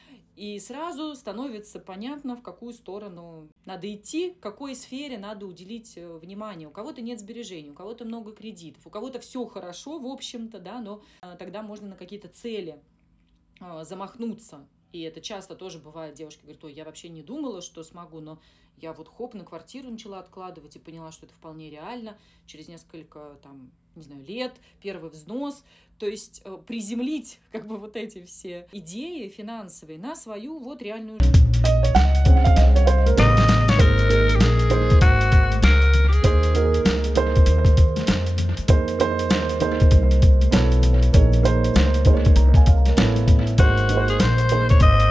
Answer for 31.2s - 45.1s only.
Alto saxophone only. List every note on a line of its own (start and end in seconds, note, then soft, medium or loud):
33.20 33.71 D#5 loud
33.69 33.82 C#5 loud
33.80 34.37 A#4 loud
34.35 34.42 G4 medium
34.41 35.01 G#4 medium
35.01 35.59 F#4 medium
35.64 36.05 A#4 medium
36.09 36.15 G4 medium
36.14 36.24 G#4 medium
36.25 36.82 G#4 medium
43.59 44.05 F#4 medium
44.10 44.22 G#4 medium
44.21 44.70 C5 medium
44.70 44.80 C#5 medium
44.82 45.11 D#5 loud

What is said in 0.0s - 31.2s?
И сразу становится понятно, в какую сторону надо идти, какой сфере надо уделить э, внимание. У кого-то нет сбережений, у кого-то много кредитов, у кого-то все хорошо, в общем-то, да, но э, тогда можно на какие-то цели э, замахнуться. И это часто тоже бывает, девушки говорят, ой, я вообще не думала, что смогу, но я вот хоп, на квартиру начала откладывать и поняла, что это вполне реально. Через несколько там не знаю, лет, первый взнос, то есть э, приземлить как бы вот эти все идеи финансовые на свою вот реальную